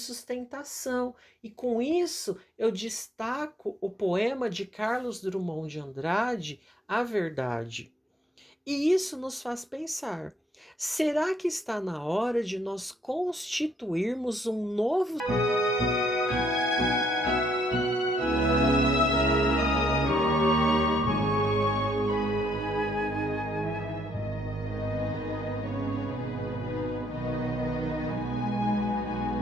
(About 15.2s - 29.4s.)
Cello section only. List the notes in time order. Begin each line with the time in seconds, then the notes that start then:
15.29 B2
15.80 B2
16.30 B2
16.79 B2
17.26 B2
17.73 B2
18.19 C#3
19.12 C#3
20.07 D#3
21.07 G#2
23.12 D#3
23.63 E3
24.15 D#3
25.66 C#3
26.14 B2
27.11 D#3
28.13 G#3
29.08 G#3